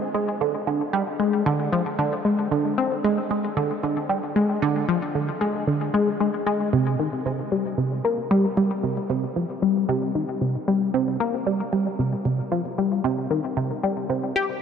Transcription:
0.14 G#3
0.41 D3
0.67 D3
0.93 G3
1.20 G#3
1.46 D3
1.72 F3
1.99 D3
2.25 G#3
2.51 D3
2.78 C4
3.04 G#3
3.31 G#3
3.57 D3
3.83 D3
4.09 G3
4.36 G#3
4.62 D3
4.88 F3
5.15 D3
5.41 G#3
5.67 D3
5.94 G#3
6.20 G#3
6.46 G#3
6.73 C3
6.99 D#3
7.26 C3
7.52 G3
7.78 C3
8.05 A#3
8.31 G3
8.57 G3
8.83 C3
9.10 C3
9.36 F3
9.62 G3
9.89 C3
10.15 D#3
10.41 C3
10.68 G3
10.94 C3
11.20 A#3
11.46 G3
11.73 G3
11.99 C3
12.25 C3
12.52 F3
12.78 G3
13.04 C3
13.31 D#3
13.57 C3
13.83 G3
14.10 C3
14.36 G4

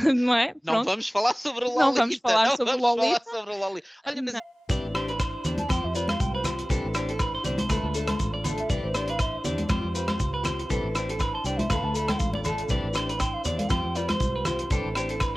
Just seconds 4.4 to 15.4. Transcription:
4.69 C2 E3 C4 D4 E4 G4 C5 D5, kick, closed hi-hat, shekere
4.83 A1
4.94 C4 D4 G4 C5, cross-stick, closed hi-hat, low agogo
5.08 B4, closed hi-hat
5.20 C5, kick, cross-stick, closed hi-hat, low agogo, shekere
5.44 E2 C4 D4 G4 D5, closed hi-hat, low conga, shekere
5.58 A5, closed hi-hat, high conga
5.69 F2 F3 C4 F4 G4 C5 G5, kick, cross-stick, closed hi-hat, high conga, low agogo, shekere
5.84 F2 E5
5.93 C4 F4 B4 D5, muted steel-string acoustic guitar stroke, closed hi-hat, shekere
6.08 C5 F5, cross-stick, closed hi-hat, high conga, low agogo
6.20 C2 G5, kick, closed hi-hat, shekere
6.34 B4 C5
6.44 C4 F4 G4 C5, cross-stick, closed hi-hat, low conga, low agogo, shekere
6.59 closed hi-hat
6.69 C2 E3 C4 D4 E4 G4 A4, kick, closed hi-hat, shekere
6.85 A1
6.94 D4 G4, cross-stick, closed hi-hat, low agogo, shekere
6.98 C4
7.09 A4, closed hi-hat
7.19 B4, kick, cross-stick, closed hi-hat, low agogo, shekere
7.35 C5
7.44 C2 C4 D4 G4 D5, closed hi-hat, low conga, shekere
7.58 C5, closed hi-hat, high conga
7.69 D2 F3 A3 D4 F4 A4 B4, kick, cross-stick, closed hi-hat, high conga, low agogo, shekere
7.83 D2
7.94 D4 A4, closed hi-hat, shekere
7.98 A3
8.08 C5, cross-stick, closed hi-hat, high conga, low agogo
8.19 A1, kick, closed hi-hat, shekere
8.34 D5
8.44 A3 D4 A4, closed hi-hat, low conga, low agogo, shekere
8.58 E5, closed hi-hat
8.69 C2 E3 D4 E4 G4 C5 D5, muted steel-string acoustic guitar stroke, kick, closed hi-hat, shekere
8.84 A1 C5
8.94 C4 D4 G4 C5 D5, cross-stick, closed hi-hat, low agogo, shekere
9.08 B4 F5, closed hi-hat
9.19 C5 E5, kick, cross-stick, closed hi-hat, low agogo, shekere
9.44 E2 C4 D4 G4 D5, closed hi-hat, low conga, shekere
9.58 closed hi-hat, high conga
9.69 F2 C4 F4 G4 C5, muted steel-string acoustic guitar stroke, kick, cross-stick, closed hi-hat, high conga, low agogo, shekere
9.84 F2
9.95 C4 F4 G4 B4, closed hi-hat, shekere
10.08 C5, cross-stick, closed hi-hat, high conga, low agogo
10.20 C#2, kick, closed hi-hat, shekere
10.34 B4
10.43 C4 F4 G4 C5, cross-stick, closed hi-hat, low conga, low agogo, shekere
10.59 closed hi-hat
10.69 C2 E3 C4 D4 E4 G4 A4, kick, closed hi-hat, shekere
10.84 A1
10.95 C4 D4 G4, cross-stick, closed hi-hat, low agogo, shekere
11.09 A4, closed hi-hat
11.19 B4, kick, cross-stick, closed hi-hat, low agogo, shekere
11.33 C5 A5
11.44 C2 D4 G4 D5 G5, closed hi-hat, shekere
11.49 C4
11.57 C5 E5, closed hi-hat, high conga
11.69 D2 F3 A3 D4 F4 A4 B4 F5, kick, cross-stick, closed hi-hat, low agogo, shekere
11.83 D2 A5
11.95 A3 D4 A4 B5, closed hi-hat, shekere
12.08 C5 G5, cross-stick, closed hi-hat, high conga, low agogo
12.18 A1 F5, kick, closed hi-hat, shekere
12.32 D5, high conga
12.44 A3 D4 A4, closed hi-hat, low conga, low agogo, shekere
12.58 closed hi-hat
12.69 C2 E3 C4 D4 E4 G4 C5 D5, kick, closed hi-hat, shekere
12.84 A1
12.93 C4 D4 G4 C5, cross-stick, closed hi-hat, low agogo, shekere
13.09 B4, closed hi-hat
13.19 C5 G5, kick, cross-stick, closed hi-hat, low agogo, shekere
13.33 F5
13.44 E2 C4 D4 G4 D5, closed hi-hat, low conga, shekere
13.58 F5, closed hi-hat, high conga
13.68 F2 F3 C4 F4 G4 C5 G5, kick, cross-stick, closed hi-hat, high conga, low agogo, shekere
13.85 F2
13.95 C4 F4 G4 B4 D5, closed hi-hat, shekere
14.08 C5, cross-stick, closed hi-hat, high conga, low agogo
14.20 C2, kick, closed hi-hat, shekere
14.36 B4
14.45 C4 F4 G4 C5, cross-stick, closed hi-hat, low conga, low agogo, shekere
14.59 closed hi-hat
14.69 C2 E3 C4 D4 E4 G4 A4 C5, kick, closed hi-hat, shekere
14.84 A1
14.95 C4 D4 G4, muted steel-string acoustic guitar stroke, cross-stick, closed hi-hat, low agogo, shekere
15.09 A4, closed hi-hat
15.20 B4, kick, cross-stick, closed hi-hat, low agogo, shekere

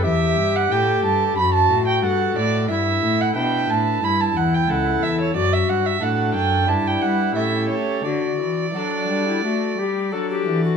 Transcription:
0.04 E2 G4 E5
0.38 G2
0.56 F#5
0.71 A2 G4 A4 G5
1.03 G2 A5
1.35 F#2 G4 B5
1.40 F#4
1.54 A5
1.70 A2
1.87 G5
2.02 G2 F#4 A4 F#5
2.35 A2 D5
2.69 G2 E4 E5
3.03 A2
3.21 F#5
3.35 B2 D4 E4 B4 G5
3.69 A2 A5
4.01 G2 E4 B5
4.21 A5
4.35 E2 F#5
4.54 G5
4.69 C#2 E4 A4 F#5
5.00 E2 E5
5.21 C#5
5.35 F#2 F#4 D5
5.53 E5
5.68 G2 F#5
5.86 E5
6.00 A2 D4 F#4 A4 F#5
6.34 F#2 G5
6.68 G2 D4 E4 B4 A5
6.87 G5
7.02 G3 F#5
7.35 A2 C#4 G4 A4 E5
7.69 A3 C#5
8.04 D3 F#4 D5
8.39 E3
8.74 F#3 D4 F#4 A4
9.09 G3
9.27 E4
9.43 A3 F#4
9.78 G3 G4
10.12 F#3 D4 F#4 A4
10.31 G4
10.48 E3
10.64 F#4

